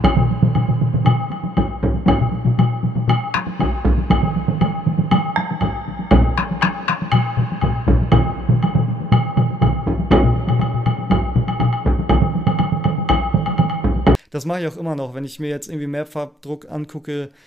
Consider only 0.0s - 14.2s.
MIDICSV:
0, 0, Header, 1, 3, 480
1, 0, Start_track
1, 0, Tempo, 505902
1, 35, Time_signature, 4, 2, 24, 8
1, 6755, Tempo, 496278
1, 13557, End_track
2, 0, Start_track
2, 0, Title_t, "Taiko and cinematic ensemble drums"
2, 36, Note_on_c, 9, 41, 75
2, 36, Note_on_c, 9, 48, 56
2, 131, Note_off_c, 9, 41, 0
2, 131, Note_off_c, 9, 48, 0
2, 158, Note_on_c, 9, 47, 92
2, 169, Note_on_c, 9, 45, 90
2, 253, Note_off_c, 9, 47, 0
2, 264, Note_off_c, 9, 45, 0
2, 286, Note_on_c, 9, 48, 43
2, 381, Note_off_c, 9, 48, 0
2, 404, Note_on_c, 9, 47, 94
2, 404, Note_on_c, 9, 48, 46
2, 410, Note_on_c, 9, 45, 84
2, 499, Note_off_c, 9, 47, 0
2, 499, Note_off_c, 9, 48, 0
2, 505, Note_off_c, 9, 45, 0
2, 525, Note_on_c, 9, 47, 64
2, 528, Note_on_c, 9, 48, 65
2, 535, Note_on_c, 9, 45, 67
2, 620, Note_off_c, 9, 47, 0
2, 623, Note_off_c, 9, 48, 0
2, 630, Note_off_c, 9, 45, 0
2, 650, Note_on_c, 9, 47, 67
2, 653, Note_on_c, 9, 45, 68
2, 745, Note_off_c, 9, 47, 0
2, 748, Note_off_c, 9, 45, 0
2, 769, Note_on_c, 9, 48, 43
2, 771, Note_on_c, 9, 47, 65
2, 775, Note_on_c, 9, 45, 62
2, 864, Note_off_c, 9, 48, 0
2, 866, Note_off_c, 9, 47, 0
2, 870, Note_off_c, 9, 45, 0
2, 891, Note_on_c, 9, 45, 66
2, 891, Note_on_c, 9, 48, 46
2, 892, Note_on_c, 9, 47, 73
2, 985, Note_off_c, 9, 48, 0
2, 986, Note_off_c, 9, 45, 0
2, 987, Note_off_c, 9, 47, 0
2, 996, Note_on_c, 9, 48, 61
2, 1013, Note_on_c, 9, 45, 84
2, 1014, Note_on_c, 9, 47, 76
2, 1091, Note_off_c, 9, 48, 0
2, 1108, Note_off_c, 9, 45, 0
2, 1109, Note_off_c, 9, 47, 0
2, 1234, Note_on_c, 9, 48, 47
2, 1329, Note_off_c, 9, 48, 0
2, 1364, Note_on_c, 9, 48, 52
2, 1459, Note_off_c, 9, 48, 0
2, 1487, Note_on_c, 9, 48, 57
2, 1492, Note_on_c, 9, 41, 65
2, 1582, Note_off_c, 9, 48, 0
2, 1587, Note_off_c, 9, 41, 0
2, 1734, Note_on_c, 9, 48, 49
2, 1737, Note_on_c, 9, 41, 76
2, 1829, Note_off_c, 9, 48, 0
2, 1832, Note_off_c, 9, 41, 0
2, 1841, Note_on_c, 9, 48, 47
2, 1935, Note_off_c, 9, 48, 0
2, 1954, Note_on_c, 9, 48, 73
2, 1977, Note_on_c, 9, 41, 83
2, 2049, Note_off_c, 9, 48, 0
2, 2071, Note_off_c, 9, 41, 0
2, 2099, Note_on_c, 9, 45, 99
2, 2194, Note_off_c, 9, 45, 0
2, 2198, Note_on_c, 9, 48, 52
2, 2293, Note_off_c, 9, 48, 0
2, 2321, Note_on_c, 9, 48, 52
2, 2330, Note_on_c, 9, 45, 92
2, 2416, Note_off_c, 9, 48, 0
2, 2425, Note_off_c, 9, 45, 0
2, 2451, Note_on_c, 9, 45, 95
2, 2455, Note_on_c, 9, 48, 68
2, 2546, Note_off_c, 9, 45, 0
2, 2550, Note_off_c, 9, 48, 0
2, 2684, Note_on_c, 9, 48, 57
2, 2691, Note_on_c, 9, 45, 61
2, 2779, Note_off_c, 9, 48, 0
2, 2786, Note_off_c, 9, 45, 0
2, 2805, Note_on_c, 9, 48, 55
2, 2806, Note_on_c, 9, 45, 66
2, 2900, Note_off_c, 9, 48, 0
2, 2901, Note_off_c, 9, 45, 0
2, 2919, Note_on_c, 9, 45, 91
2, 2934, Note_on_c, 9, 48, 66
2, 3014, Note_off_c, 9, 45, 0
2, 3029, Note_off_c, 9, 48, 0
2, 3169, Note_on_c, 9, 37, 69
2, 3178, Note_on_c, 9, 48, 53
2, 3264, Note_off_c, 9, 37, 0
2, 3273, Note_off_c, 9, 48, 0
2, 3288, Note_on_c, 9, 48, 56
2, 3383, Note_off_c, 9, 48, 0
2, 3410, Note_on_c, 9, 48, 63
2, 3419, Note_on_c, 9, 41, 66
2, 3505, Note_off_c, 9, 48, 0
2, 3513, Note_off_c, 9, 41, 0
2, 3648, Note_on_c, 9, 48, 52
2, 3653, Note_on_c, 9, 41, 78
2, 3743, Note_off_c, 9, 48, 0
2, 3748, Note_off_c, 9, 41, 0
2, 3773, Note_on_c, 9, 48, 52
2, 3868, Note_off_c, 9, 48, 0
2, 3891, Note_on_c, 9, 48, 80
2, 3895, Note_on_c, 9, 41, 79
2, 3986, Note_off_c, 9, 48, 0
2, 3990, Note_off_c, 9, 41, 0
2, 4014, Note_on_c, 9, 47, 88
2, 4108, Note_off_c, 9, 47, 0
2, 4135, Note_on_c, 9, 48, 55
2, 4230, Note_off_c, 9, 48, 0
2, 4252, Note_on_c, 9, 47, 93
2, 4254, Note_on_c, 9, 48, 55
2, 4347, Note_off_c, 9, 47, 0
2, 4349, Note_off_c, 9, 48, 0
2, 4373, Note_on_c, 9, 48, 75
2, 4375, Note_on_c, 9, 47, 82
2, 4468, Note_off_c, 9, 48, 0
2, 4470, Note_off_c, 9, 47, 0
2, 4612, Note_on_c, 9, 48, 56
2, 4617, Note_on_c, 9, 47, 67
2, 4707, Note_off_c, 9, 48, 0
2, 4712, Note_off_c, 9, 47, 0
2, 4728, Note_on_c, 9, 48, 56
2, 4731, Note_on_c, 9, 47, 68
2, 4823, Note_off_c, 9, 48, 0
2, 4826, Note_off_c, 9, 47, 0
2, 4853, Note_on_c, 9, 47, 74
2, 4857, Note_on_c, 9, 48, 76
2, 4948, Note_off_c, 9, 47, 0
2, 4952, Note_off_c, 9, 48, 0
2, 5086, Note_on_c, 9, 37, 69
2, 5098, Note_on_c, 9, 48, 56
2, 5181, Note_off_c, 9, 37, 0
2, 5193, Note_off_c, 9, 48, 0
2, 5226, Note_on_c, 9, 48, 57
2, 5321, Note_off_c, 9, 48, 0
2, 5330, Note_on_c, 9, 41, 64
2, 5337, Note_on_c, 9, 48, 57
2, 5425, Note_off_c, 9, 41, 0
2, 5432, Note_off_c, 9, 48, 0
2, 5576, Note_on_c, 9, 48, 44
2, 5671, Note_off_c, 9, 48, 0
2, 5683, Note_on_c, 9, 48, 45
2, 5778, Note_off_c, 9, 48, 0
2, 5804, Note_on_c, 9, 41, 99
2, 5806, Note_on_c, 9, 45, 93
2, 5814, Note_on_c, 9, 48, 68
2, 5899, Note_off_c, 9, 41, 0
2, 5901, Note_off_c, 9, 45, 0
2, 5908, Note_off_c, 9, 48, 0
2, 6049, Note_on_c, 9, 37, 67
2, 6057, Note_on_c, 9, 48, 47
2, 6144, Note_off_c, 9, 37, 0
2, 6152, Note_off_c, 9, 48, 0
2, 6175, Note_on_c, 9, 48, 49
2, 6269, Note_off_c, 9, 48, 0
2, 6286, Note_on_c, 9, 37, 77
2, 6297, Note_on_c, 9, 48, 66
2, 6381, Note_off_c, 9, 37, 0
2, 6391, Note_off_c, 9, 48, 0
2, 6528, Note_on_c, 9, 37, 71
2, 6537, Note_on_c, 9, 48, 48
2, 6623, Note_off_c, 9, 37, 0
2, 6632, Note_off_c, 9, 48, 0
2, 6658, Note_on_c, 9, 48, 44
2, 6753, Note_off_c, 9, 48, 0
2, 6757, Note_on_c, 9, 45, 86
2, 6783, Note_on_c, 9, 48, 59
2, 6853, Note_off_c, 9, 45, 0
2, 6879, Note_off_c, 9, 48, 0
2, 6998, Note_on_c, 9, 45, 92
2, 7015, Note_on_c, 9, 48, 50
2, 7095, Note_off_c, 9, 45, 0
2, 7112, Note_off_c, 9, 48, 0
2, 7140, Note_on_c, 9, 48, 43
2, 7237, Note_off_c, 9, 48, 0
2, 7242, Note_on_c, 9, 45, 100
2, 7251, Note_on_c, 9, 41, 56
2, 7253, Note_on_c, 9, 48, 57
2, 7338, Note_off_c, 9, 45, 0
2, 7348, Note_off_c, 9, 41, 0
2, 7350, Note_off_c, 9, 48, 0
2, 7478, Note_on_c, 9, 45, 92
2, 7492, Note_on_c, 9, 41, 76
2, 7503, Note_on_c, 9, 48, 44
2, 7575, Note_off_c, 9, 45, 0
2, 7589, Note_off_c, 9, 41, 0
2, 7600, Note_off_c, 9, 48, 0
2, 7621, Note_on_c, 9, 48, 39
2, 7718, Note_off_c, 9, 48, 0
2, 7721, Note_on_c, 9, 45, 90
2, 7722, Note_on_c, 9, 47, 98
2, 7725, Note_on_c, 9, 41, 81
2, 7741, Note_on_c, 9, 48, 59
2, 7818, Note_off_c, 9, 45, 0
2, 7818, Note_off_c, 9, 47, 0
2, 7822, Note_off_c, 9, 41, 0
2, 7838, Note_off_c, 9, 48, 0
2, 7972, Note_on_c, 9, 48, 40
2, 8069, Note_off_c, 9, 48, 0
2, 8078, Note_on_c, 9, 47, 83
2, 8083, Note_on_c, 9, 45, 84
2, 8096, Note_on_c, 9, 48, 50
2, 8175, Note_off_c, 9, 47, 0
2, 8180, Note_off_c, 9, 45, 0
2, 8192, Note_off_c, 9, 48, 0
2, 8219, Note_on_c, 9, 48, 61
2, 8316, Note_off_c, 9, 48, 0
2, 8331, Note_on_c, 9, 45, 102
2, 8333, Note_on_c, 9, 47, 88
2, 8427, Note_off_c, 9, 45, 0
2, 8430, Note_off_c, 9, 47, 0
2, 8462, Note_on_c, 9, 48, 43
2, 8559, Note_off_c, 9, 48, 0
2, 8578, Note_on_c, 9, 48, 48
2, 8675, Note_off_c, 9, 48, 0
2, 8688, Note_on_c, 9, 45, 86
2, 8688, Note_on_c, 9, 47, 88
2, 8697, Note_on_c, 9, 48, 61
2, 8785, Note_off_c, 9, 45, 0
2, 8785, Note_off_c, 9, 47, 0
2, 8794, Note_off_c, 9, 48, 0
2, 8929, Note_on_c, 9, 45, 94
2, 8933, Note_on_c, 9, 47, 89
2, 8943, Note_on_c, 9, 48, 46
2, 9026, Note_off_c, 9, 45, 0
2, 9030, Note_off_c, 9, 47, 0
2, 9040, Note_off_c, 9, 48, 0
2, 9062, Note_on_c, 9, 48, 47
2, 9159, Note_off_c, 9, 48, 0
2, 9168, Note_on_c, 9, 48, 57
2, 9170, Note_on_c, 9, 47, 85
2, 9176, Note_on_c, 9, 45, 100
2, 9180, Note_on_c, 9, 41, 59
2, 9264, Note_off_c, 9, 48, 0
2, 9266, Note_off_c, 9, 47, 0
2, 9273, Note_off_c, 9, 45, 0
2, 9276, Note_off_c, 9, 41, 0
2, 9408, Note_on_c, 9, 48, 45
2, 9412, Note_on_c, 9, 41, 66
2, 9504, Note_off_c, 9, 48, 0
2, 9509, Note_off_c, 9, 41, 0
2, 9530, Note_on_c, 9, 48, 50
2, 9627, Note_off_c, 9, 48, 0
2, 9642, Note_on_c, 9, 48, 59
2, 9646, Note_on_c, 9, 41, 99
2, 9739, Note_off_c, 9, 48, 0
2, 9743, Note_off_c, 9, 41, 0
2, 9774, Note_on_c, 9, 45, 84
2, 9871, Note_off_c, 9, 45, 0
2, 9883, Note_on_c, 9, 48, 42
2, 9980, Note_off_c, 9, 48, 0
2, 10000, Note_on_c, 9, 48, 49
2, 10022, Note_on_c, 9, 45, 95
2, 10097, Note_off_c, 9, 48, 0
2, 10113, Note_on_c, 9, 48, 64
2, 10118, Note_off_c, 9, 45, 0
2, 10140, Note_on_c, 9, 45, 75
2, 10210, Note_off_c, 9, 48, 0
2, 10236, Note_off_c, 9, 45, 0
2, 10258, Note_on_c, 9, 45, 69
2, 10355, Note_off_c, 9, 45, 0
2, 10375, Note_on_c, 9, 45, 92
2, 10377, Note_on_c, 9, 48, 50
2, 10472, Note_off_c, 9, 45, 0
2, 10473, Note_off_c, 9, 48, 0
2, 10492, Note_on_c, 9, 48, 45
2, 10589, Note_off_c, 9, 48, 0
2, 10604, Note_on_c, 9, 48, 66
2, 10617, Note_on_c, 9, 41, 71
2, 10701, Note_off_c, 9, 48, 0
2, 10714, Note_off_c, 9, 41, 0
2, 10853, Note_on_c, 9, 48, 47
2, 10854, Note_on_c, 9, 45, 97
2, 10950, Note_off_c, 9, 45, 0
2, 10950, Note_off_c, 9, 48, 0
2, 10978, Note_on_c, 9, 48, 48
2, 11075, Note_off_c, 9, 48, 0
2, 11088, Note_on_c, 9, 48, 62
2, 11097, Note_on_c, 9, 45, 101
2, 11185, Note_off_c, 9, 48, 0
2, 11193, Note_off_c, 9, 45, 0
2, 11329, Note_on_c, 9, 48, 43
2, 11339, Note_on_c, 9, 41, 74
2, 11426, Note_off_c, 9, 48, 0
2, 11436, Note_off_c, 9, 41, 0
2, 11463, Note_on_c, 9, 48, 54
2, 11559, Note_off_c, 9, 48, 0
2, 11573, Note_on_c, 9, 41, 74
2, 11586, Note_on_c, 9, 48, 63
2, 11669, Note_off_c, 9, 41, 0
2, 11683, Note_off_c, 9, 48, 0
2, 11686, Note_on_c, 9, 47, 90
2, 11782, Note_off_c, 9, 47, 0
2, 11816, Note_on_c, 9, 48, 50
2, 11913, Note_off_c, 9, 48, 0
2, 11927, Note_on_c, 9, 47, 91
2, 11937, Note_on_c, 9, 48, 51
2, 12023, Note_off_c, 9, 47, 0
2, 12034, Note_off_c, 9, 48, 0
2, 12048, Note_on_c, 9, 48, 63
2, 12050, Note_on_c, 9, 47, 60
2, 12145, Note_off_c, 9, 48, 0
2, 12147, Note_off_c, 9, 47, 0
2, 12173, Note_on_c, 9, 47, 68
2, 12270, Note_off_c, 9, 47, 0
2, 12300, Note_on_c, 9, 47, 88
2, 12300, Note_on_c, 9, 48, 46
2, 12397, Note_off_c, 9, 47, 0
2, 12397, Note_off_c, 9, 48, 0
2, 12425, Note_on_c, 9, 48, 49
2, 12521, Note_off_c, 9, 48, 0
2, 12535, Note_on_c, 9, 41, 72
2, 12544, Note_on_c, 9, 48, 67
2, 12632, Note_off_c, 9, 41, 0
2, 12641, Note_off_c, 9, 48, 0
2, 12772, Note_on_c, 9, 47, 96
2, 12869, Note_off_c, 9, 47, 0
2, 12901, Note_on_c, 9, 48, 53
2, 12998, Note_off_c, 9, 48, 0
2, 13012, Note_on_c, 9, 47, 88
2, 13015, Note_on_c, 9, 48, 65
2, 13109, Note_off_c, 9, 47, 0
2, 13112, Note_off_c, 9, 48, 0
2, 13254, Note_on_c, 9, 41, 71
2, 13256, Note_on_c, 9, 48, 42
2, 13351, Note_off_c, 9, 41, 0
2, 13353, Note_off_c, 9, 48, 0
2, 13371, Note_on_c, 9, 48, 43
2, 13468, Note_off_c, 9, 48, 0
2, 13481, Note_on_c, 9, 41, 98
2, 13485, Note_on_c, 9, 45, 89
2, 13485, Note_on_c, 9, 48, 64
2, 13557, Note_off_c, 9, 41, 0
2, 13557, Note_off_c, 9, 45, 0
2, 13557, Note_off_c, 9, 48, 0
2, 13557, End_track
3, 0, Start_track
3, 0, Title_t, "Drums"
3, 43, Note_on_c, 9, 76, 51
3, 138, Note_off_c, 9, 76, 0
3, 522, Note_on_c, 9, 76, 36
3, 617, Note_off_c, 9, 76, 0
3, 1005, Note_on_c, 9, 76, 50
3, 1100, Note_off_c, 9, 76, 0
3, 1250, Note_on_c, 9, 76, 31
3, 1345, Note_off_c, 9, 76, 0
3, 1488, Note_on_c, 9, 76, 39
3, 1583, Note_off_c, 9, 76, 0
3, 1976, Note_on_c, 9, 76, 46
3, 2071, Note_off_c, 9, 76, 0
3, 2457, Note_on_c, 9, 76, 41
3, 2551, Note_off_c, 9, 76, 0
3, 2936, Note_on_c, 9, 76, 50
3, 3031, Note_off_c, 9, 76, 0
3, 3420, Note_on_c, 9, 76, 43
3, 3515, Note_off_c, 9, 76, 0
3, 3897, Note_on_c, 9, 76, 55
3, 3992, Note_off_c, 9, 76, 0
3, 4375, Note_on_c, 9, 76, 46
3, 4470, Note_off_c, 9, 76, 0
3, 4852, Note_on_c, 9, 76, 52
3, 4947, Note_off_c, 9, 76, 0
3, 5322, Note_on_c, 9, 76, 42
3, 5417, Note_off_c, 9, 76, 0
3, 5796, Note_on_c, 9, 76, 47
3, 5891, Note_off_c, 9, 76, 0
3, 6273, Note_on_c, 9, 76, 42
3, 6368, Note_off_c, 9, 76, 0
3, 6752, Note_on_c, 9, 76, 56
3, 6849, Note_off_c, 9, 76, 0
3, 7234, Note_on_c, 9, 76, 40
3, 7331, Note_off_c, 9, 76, 0
3, 7720, Note_on_c, 9, 76, 51
3, 7817, Note_off_c, 9, 76, 0
3, 8212, Note_on_c, 9, 76, 38
3, 8309, Note_off_c, 9, 76, 0
3, 8694, Note_on_c, 9, 76, 51
3, 8790, Note_off_c, 9, 76, 0
3, 8934, Note_on_c, 9, 76, 34
3, 9031, Note_off_c, 9, 76, 0
3, 9174, Note_on_c, 9, 76, 42
3, 9271, Note_off_c, 9, 76, 0
3, 9655, Note_on_c, 9, 76, 50
3, 9752, Note_off_c, 9, 76, 0
3, 10011, Note_on_c, 9, 76, 35
3, 10108, Note_off_c, 9, 76, 0
3, 10136, Note_on_c, 9, 76, 38
3, 10232, Note_off_c, 9, 76, 0
3, 10373, Note_on_c, 9, 76, 41
3, 10469, Note_off_c, 9, 76, 0
3, 10614, Note_on_c, 9, 76, 43
3, 10711, Note_off_c, 9, 76, 0
3, 10974, Note_on_c, 9, 76, 43
3, 11071, Note_off_c, 9, 76, 0
3, 11090, Note_on_c, 9, 76, 42
3, 11186, Note_off_c, 9, 76, 0
3, 11211, Note_on_c, 9, 76, 38
3, 11308, Note_off_c, 9, 76, 0
3, 11567, Note_on_c, 9, 76, 52
3, 11663, Note_off_c, 9, 76, 0
3, 11929, Note_on_c, 9, 76, 40
3, 12025, Note_off_c, 9, 76, 0
3, 12044, Note_on_c, 9, 76, 43
3, 12140, Note_off_c, 9, 76, 0
3, 12289, Note_on_c, 9, 76, 39
3, 12386, Note_off_c, 9, 76, 0
3, 12529, Note_on_c, 9, 76, 56
3, 12625, Note_off_c, 9, 76, 0
3, 12888, Note_on_c, 9, 76, 44
3, 12984, Note_off_c, 9, 76, 0
3, 13004, Note_on_c, 9, 76, 38
3, 13101, Note_off_c, 9, 76, 0
3, 13117, Note_on_c, 9, 76, 37
3, 13213, Note_off_c, 9, 76, 0
3, 13474, Note_on_c, 9, 76, 47
3, 13557, Note_off_c, 9, 76, 0
3, 13557, End_track
0, 0, End_of_file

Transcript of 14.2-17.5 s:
Das mache ich auch immer noch. Wenn ich mir jetzt irgendwie Mehrfarbdruck angucke,